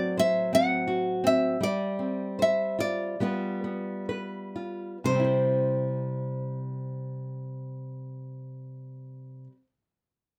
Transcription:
nylon-string guitar
Already playing: A2 F#3 C4 F#4 D5
0.17 C5 E5
0.53 C4 F#5
0.87 F#4
1.24 C4 E5
1.60 G3 D5
1.99 C4
2.39 C5 E5
2.79 F4 D5
3.20 G3 B3 F4 B4
3.64 B3
4.09 B4
4.56 F4
5.04 C3 C5
5.09 G3
5.14 C4
5.20 E4
5.24 C5

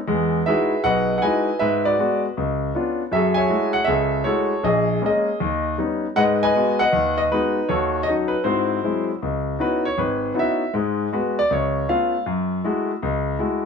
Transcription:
grand piano
0.07 E2 G#3
0.46 G#3 D#4 E4 F#4 G#4 B4 E5
0.84 B1 B4 D#5 F#5
1.18 F#5
1.22 G#3 D#4 E4 F#4 B4 D#5 G#5
1.59 G#2 B4 E5
1.85 F#4 B4 D5
1.99 G#3 B3 F#4
2.37 C#2
2.75 B3 C#4 D4 F4
3.11 F#2 F#3 G#4 A4 E5
3.34 C#5 E5 G#5
3.49 G#3 A3 E4 F#4
3.73 F#5
3.84 C#2 G#4 A4 E5
4.24 G#3 A3 E4 F#4 A4 C#5
4.63 A#1 G#4 D#5
5.02 G#3 A#3 C#4
5.06 G#4 D#5
5.40 D#2
5.78 G3 B3 C#4 D#4
6.16 G#2 G#3 B4 D#5 F#5
6.43 B4 D#5 G#5
6.55 G#3 B3 F#4
6.79 B4 D#5 F#5
6.93 D#2
7.18 D#5
7.32 G#3 B3 D#4 F#4 B4
7.69 D#2 F#4 A4 C#5
8.03 D#5
8.08 F#3 C#4 D#4
8.28 B4
8.44 G#2 C4 E4 F#4 C5
8.84 F#3 G#3 C4 E4
9.22 C#2
9.59 B3 C#4 D#4 E4 F#4 B4
9.85 C#5
9.98 G#1 B4
10.34 B3 C#4 D#4 E4 F#4
10.39 E5
10.74 G#2 G#3
11.12 G#3 B3 F#4 B4
11.39 D5
11.50 C#2 C#5
11.88 A3 B3 C#4 F4 F5
12.26 F#2
12.64 G#3 A3 E4 F#4
13.02 C#2
13.39 G#3 A3 E4 F#4

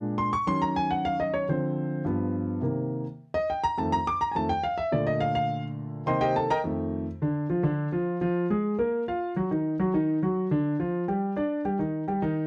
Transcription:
grand piano
Already playing: A#2 G#3 D4
0.18 C6
0.33 C#6
0.47 D#3 F#3 C#4 C6
0.62 A#5
0.76 G#5
0.91 F#5
1.05 F5
1.20 D#5
1.34 C#5
1.49 D3 F3 C4 C5
2.05 G2 F3 B3
2.61 C3 D#3 A#3
3.34 D#5
3.50 G5
3.63 A#5
3.78 F2 D#3 A3 A5
3.92 A#5
4.07 D6
4.21 A#5
4.31 F2 G#5
4.36 D#3 A3 A5
4.49 G5
4.63 F5
4.78 E5
4.92 A#2 D3 A3 D5
5.07 D#5
5.20 F5
5.35 F5
6.06 C3 D#3 A#3 C5 D#5 G5 C6
6.21 G4 C5 D#5 G5
6.36 A4 A5
6.50 A#4 D#5 G5 A#5
6.64 F2 D#3 A3
7.22 D3 D4
7.50 F3 F4
7.63 D3 D4
7.92 F3 F4
8.21 F3 F4
8.50 G#3 G#4
8.79 A#3 A#4
9.08 F4 F5
9.36 F#3 F#4
9.51 D#3 D#4
9.80 F#3 F#4
9.94 D#3 D#4
10.23 F#3 F#4
10.51 D3 D4
10.80 F3 F4
11.08 G3 G4
11.36 D4 D5
11.65 G3 G4
11.79 D#3 D#4
12.08 G3 G4
12.22 D#3 D#4

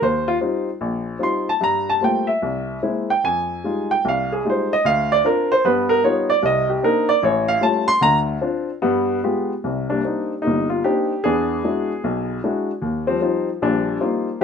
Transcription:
grand piano
0.02 D#2 C5
0.28 F4
0.41 G3 C4 D#4
0.81 A#1
1.19 G3 C4 D#4 F4
1.23 C6
1.49 A5
1.61 G2 A#5
1.89 A5
2.01 G3 A3 A#3 C4 F4 G5
2.27 E5
2.42 C2
2.83 G#3 A#3 C4 E4
3.10 G5
3.24 F2 G#5
3.64 G3 G#3 D#4 F4
3.91 G5
4.05 C2 F5
4.32 G#4
4.45 G3 G#3 D#4 F4
4.50 C5
4.73 D#5
4.85 D2 F5
5.12 D5
5.24 C4 D4 F4 A#4
5.52 C5
5.65 G2 B3 B4
5.89 A#4
6.03 G3 B3 D#4 F4 C#5
6.30 D5
6.42 C2 C3 D#5
6.70 G4
6.83 A#3 C4 D4 D#4 A#4
7.09 D5
7.23 A1 C#5
7.48 F5
7.61 G3 A3 C#4 F4 A5
7.88 C6
8.01 D2 D3 A#5
8.41 C4 D4 F4
8.82 G2 B3
9.24 G#3 B3 F4 G4
9.64 C2 C3
9.90 G3 A#3 D4
10.04 A#3 C4 D4 D#4
10.42 G3 A#3 D#4
10.47 G1
10.70 F4
10.84 A#3 C4 D4 D#4 G4
11.24 E2 B3 D4 G#4
11.64 G#3 D4 E4 F#4
12.04 B1
12.44 G#3 D4 E4 F#4
12.82 D#2
13.07 F3 G3 C4
13.21 G3 C4 D#4 F4
13.62 A#1 A#2 F3 G3 D4
14.00 G3 A#3 C4 D#4 F4
14.41 G2

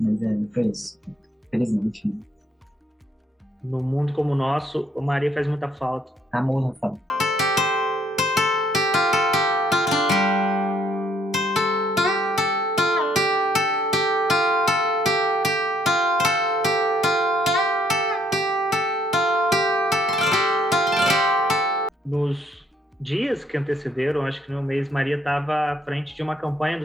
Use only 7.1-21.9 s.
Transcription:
guzheng
Already playing: A3 C4 D4 F4 G4 C5 D5 F5 G5 A5 C6
7.20 A4
7.39 G4
7.57 C5
8.18 C5
8.37 A4
8.75 G4
8.94 F4
9.13 A4
9.33 G4
9.72 F4
9.87 F4
9.91 D4
10.09 G3 G4
11.34 C5
11.56 A4
11.97 G4
12.38 A4
12.78 F4
13.03 D4
13.16 G4
13.55 A4
13.93 G4
14.30 F4
14.67 A4
15.06 G4
15.45 G4
15.86 F4
16.20 C5
16.25 A4
16.64 G4
17.03 F4
17.46 G4
17.90 A4
18.16 G4
18.32 G4
18.72 A4
19.13 F4
19.52 G4
19.92 A4
20.09 C6
20.13 A5
20.18 F5 G5
20.23 C5 D5
20.31 G4 A4
20.72 F4
20.87 C6
20.92 A5
20.96 F5 G5
21.02 D5
21.06 G4 A4 C5
21.50 A4

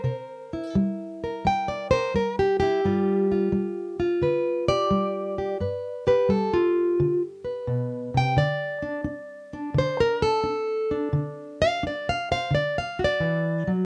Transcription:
steel-string acoustic guitar
Already playing: C5
0.04 C3 A#4
0.53 E4
0.75 G3
1.24 A#4
1.45 G3 G5
1.68 D5
1.91 A#4 C5
2.14 G3 A#4
2.39 G4
2.60 E4 G4
2.85 G2 G3 F4
3.32 F4
3.52 G3
4.00 F4
4.22 D3 B4
4.68 G4 D5
4.91 G3
5.38 G4
5.60 G2 B4
6.07 G4 B4
6.29 G3 A4
6.54 F4
7.00 D3
7.45 B4
7.67 B2
8.14 C3 G5
8.37 D3 D5
8.82 D4
9.04 D4
9.53 D4
9.74 D3 C5
10.00 A#4
10.22 A4
10.44 D4
10.91 D4
11.13 D3
11.62 F#4 F5
11.83 D4 D5
12.09 F5
12.32 C5 F5
12.51 D3 D5
12.78 F5
12.99 F#4
13.04 D5
13.20 E3
13.67 F#3

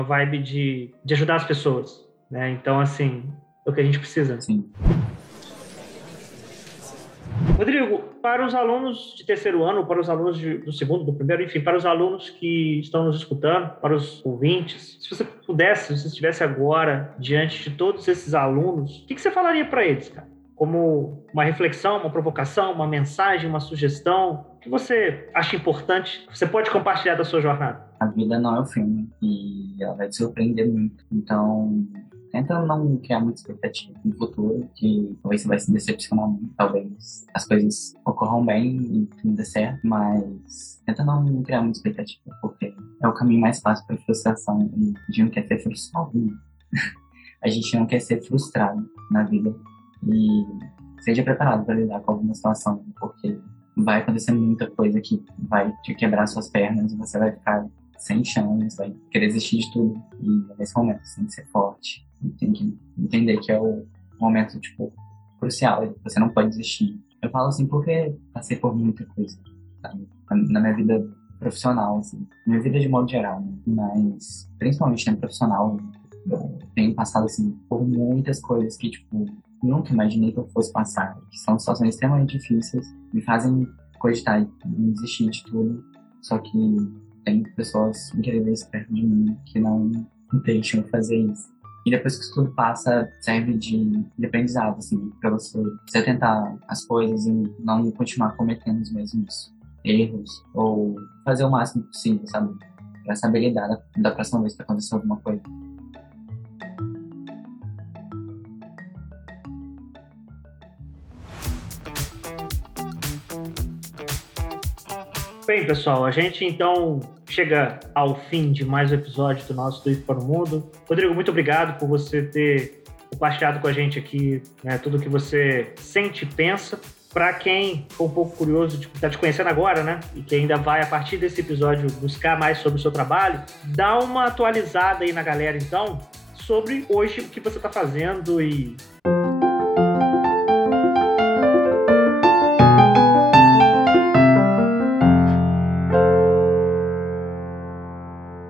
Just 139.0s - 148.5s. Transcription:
grand piano
139.05 F3 C5
139.24 C4
139.42 F4 G5
139.60 A4
139.77 F3 F5
139.95 C4
140.01 G5
140.13 F4
140.24 A5
140.30 A4
140.48 A3 G5
140.66 C4
140.72 F5
140.84 F4
140.96 G5
141.01 A4
141.18 A3 F5
141.36 C4
141.43 D5
141.54 F4
141.65 C5
141.71 A4
141.88 A#3 D5
142.06 D4
142.23 F4 A5
142.42 D4
142.59 B2 G#5
142.78 G#3 G5
142.95 B3 G#5
143.15 D4
143.33 C3 A5
143.54 A3
143.60 G5
143.73 C4
143.87 F5
143.94 F4
144.14 C3 E5
144.36 G3
144.58 A#3
144.80 C4
145.01 F2 C3 F5
145.90 A4 C5 F5

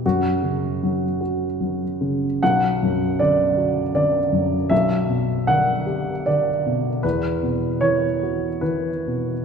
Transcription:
upright piano
0.06 F#2 F#4
0.43 C#3
0.83 F#3
1.21 F#4
1.60 F#3
2.01 C#3
2.43 B1 F#5
2.83 F#2
3.20 D3 D5
3.57 F#4
3.94 D3 D5
4.32 F#2
4.70 B1 E5
5.09 B2
5.47 D3 F#5
5.86 G4
6.26 D3 D5
6.66 B2
7.03 E2 B4
7.43 B2
7.81 E3 C#5
8.23 F#4
8.61 E3 B4
9.07 B2

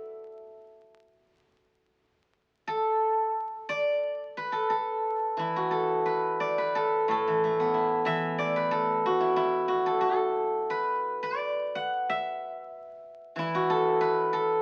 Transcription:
guzheng
Already playing: E4 F#4 A4 B4 D5 E5
2.67 A4
3.69 D5
4.37 B4
4.52 A4
4.70 A4
5.37 E3 E4
5.56 F#4
5.71 A4
6.06 B4
6.40 D5
6.58 B4
6.75 A4
7.08 A2 A4
7.27 E3
7.44 A3
7.60 B3
7.74 E4
8.05 E3 E5
8.38 D5
8.56 B4
8.71 A4
9.06 F#4
9.20 E4
9.36 E4
9.68 F#4
9.86 A4
10.01 A4
10.70 B4
11.23 D5
11.75 F#5
12.09 E5
13.36 E3 E4
13.55 F#4
13.70 A4
14.01 B4
14.33 A4

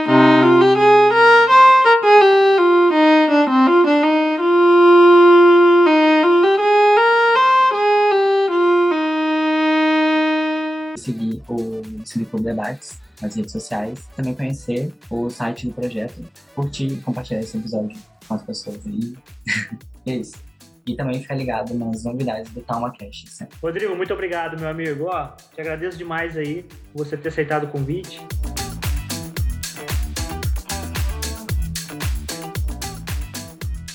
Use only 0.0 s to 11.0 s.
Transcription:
viola
0.08 C3 D#4
0.43 F4
0.61 G4
0.78 G#4
1.13 A#4
1.50 C5
1.85 A#4
2.04 G#4
2.21 G4
2.58 F4
2.93 D#4
3.30 D4
3.50 C4
3.67 F4
3.87 D4
4.03 D#4
4.40 F4
5.86 D#4
6.23 F4
6.43 G4
6.60 G#4
6.97 A#4
7.35 C5
7.74 G#4
8.12 G4
8.51 F4
8.91 D#4

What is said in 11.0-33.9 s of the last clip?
seguir o Cineclube Debates nas redes sociais, também conhecer o site do projeto, curtir e compartilhar esse episódio com as pessoas aí. e é isso. E também ficar ligado nas novidades do TalmaCast. Sempre. Rodrigo, muito obrigado, meu amigo. Ó, te agradeço demais aí por você ter aceitado o convite.